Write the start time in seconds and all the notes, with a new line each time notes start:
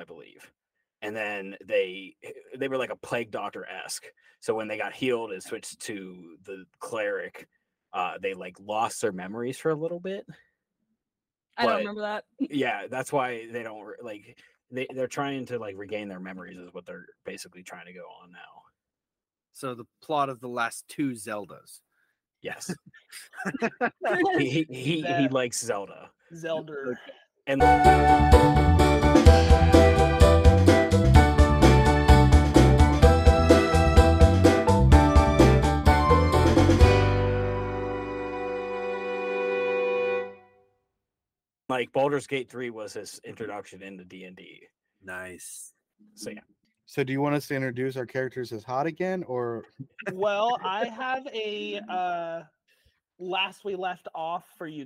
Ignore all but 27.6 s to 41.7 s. Already playing: D2 D3 A4 F#5 A5
27.61 D4 F#4 A4 B4, tambourine
27.84 D2 D4 F#4 A4 D5 F#5, tambourine
28.08 D4 F#4 A4 F#5, tambourine
28.19 D2
28.32 D4 F#4 A4 B4, kick, tambourine
28.43 D3
28.55 D2 D4 F#4 A4 F#5, tambourine
28.67 E2
28.78 D2 D4 F#4 A4 D5 F#5 D6, tambourine
29.02 D2 D4 F#4 A4 F#5, tambourine
29.15 snare
29.25 E2 E3 E4 G4 B4 G5, kick, crash, tambourine
29.49 E4 B4 G5, kick, closed hi-hat, tambourine
29.61 E2
29.73 E2 E4 G4 B4 E5 G5, snare, closed hi-hat, tambourine
29.96 D2 E4 B4 G5, closed hi-hat, tambourine
30.20 E2 E4 B4 D5, kick, closed hi-hat, tambourine
30.44 F#2 E4 B4 G5, kick, snare, closed hi-hat, tambourine
30.56 snare
30.66 E4 G4 B4 E5 G5, snare, closed hi-hat, tambourine
30.91 G2 E4 B4 E5, closed hi-hat, tambourine
31.04 C2, snare
31.14 D2 D3 A3 D4 F#4 A4 D5 F#5 A5, kick, closed hi-hat, tambourine
31.38 D4 A4 D5, kick, closed hi-hat, tambourine
31.49 D2
31.61 C2 D4 F#4 A4 D5 F#5, snare, closed hi-hat, tambourine
31.85 D2 D4 A4 F#5, closed hi-hat, tambourine
32.08 C2 D4 A4 F#5, kick, closed hi-hat, tambourine
32.32 D2 D4 A4 F#5, kick, snare, closed hi-hat, tambourine
32.44 snare
32.54 C2 D4 F#4 A4 D5 F#5, snare, closed hi-hat, tambourine
32.65 G4 G5
32.73 A4 A5
32.78 D2 D4 A4 B4 F#5 B5, kick, closed hi-hat, tambourine
32.88 C5 C6, snare
32.94 D5 D6
33.02 E2 E3 B3 E4 G4 B4 E5 G5 E6, kick, closed hi-hat, tambourine
33.25 E4 B4 G5, kick, closed hi-hat, tambourine
33.38 E2
33.49 E4 G4 B4 E5, snare, closed hi-hat, tambourine
33.72 E2 E4 B4 G5, closed hi-hat, tambourine
33.85 D2
33.96 E2 E4 B4 G5, kick, closed hi-hat, tambourine
34.20 F#2 E4 B4 G5, kick, snare, closed hi-hat, tambourine
34.32 snare
34.44 E4 G4 B4 E5 G5, snare, closed hi-hat, tambourine
34.67 G2 E4 B4 A5, closed hi-hat, tambourine
34.79 C2
34.91 D2 D3 A3 D4 G4 A4 D5 E5 G5 D6, kick, closed hi-hat, tambourine
35.16 D4 A4 G5, kick, closed hi-hat, tambourine
35.27 D2
35.38 C2 D4 G4 A4 D5 G5, snare, closed hi-hat, tambourine
35.62 D2 D4 A4 G5, closed hi-hat, tambourine
35.86 D2 D3 A3 D4 F#4 A4 C5 D5 F#5 C6, kick, tambourine
36.09 E2 D4 A4 B4, tambourine
36.32 E1 D4 F#4 A4 D5 F#5, tambourine
36.45 snare
36.56 F#1 D4 A4 F#5, snare, tambourine
36.69 snare
36.79 G1 G2 G3 B3 F#4 G4 B4 F#5 B5, kick, crash, tambourine
36.84 D5 F#5